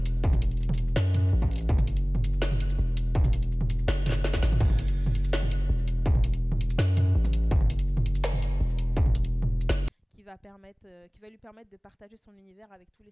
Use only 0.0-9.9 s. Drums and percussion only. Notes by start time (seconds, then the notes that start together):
0.06 closed hi-hat, shaker
0.24 kick
0.33 mid tom, shaker
0.42 closed hi-hat
0.51 closed hi-hat
0.57 closed hi-hat
0.63 closed hi-hat
0.69 mid tom
0.73 shaker
0.78 closed hi-hat
0.96 snare
1.14 closed hi-hat, mid tom
1.42 kick, mid tom
1.51 closed hi-hat
1.53 closed hi-hat
1.56 closed hi-hat
1.58 closed hi-hat, shaker
1.69 kick
1.78 mid tom, shaker
1.87 closed hi-hat
1.97 closed hi-hat
2.15 mid tom
2.24 closed hi-hat, shaker
2.42 snare
2.51 mid tom
2.60 closed hi-hat
2.70 shaker
2.97 closed hi-hat, shaker
3.15 kick
3.24 mid tom, shaker
3.33 closed hi-hat
3.43 closed hi-hat
3.61 mid tom
3.70 closed hi-hat, shaker
3.88 snare
4.06 snare, closed hi-hat, mid tom
4.09 snare
4.12 snare
4.24 snare
4.33 kick, snare
4.43 snare, closed hi-hat, mid tom
4.52 mid tom, shaker
4.60 kick, crash
4.70 mid tom
4.79 closed hi-hat
4.88 closed hi-hat
5.06 mid tom
5.15 closed hi-hat
5.24 shaker
5.33 snare
5.43 mid tom
5.51 closed hi-hat
5.88 closed hi-hat
6.06 kick
6.15 mid tom
6.24 closed hi-hat
6.34 closed hi-hat
6.52 mid tom
6.61 closed hi-hat
6.70 shaker
6.79 snare
6.88 shaker
6.97 closed hi-hat, mid tom
7.24 mid tom, shaker
7.33 closed hi-hat, shaker
7.51 kick
7.61 mid tom
7.70 closed hi-hat
7.79 closed hi-hat
7.97 mid tom
8.06 closed hi-hat
8.15 shaker
8.24 snare
8.33 mid tom
8.42 closed hi-hat
8.79 closed hi-hat
8.97 kick
9.06 mid tom
9.15 closed hi-hat
9.24 closed hi-hat
9.42 mid tom
9.61 shaker
9.69 snare
9.79 shaker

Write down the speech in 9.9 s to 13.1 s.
qui va permettre, euh, qui va lui permettre de partager son univers avec tous les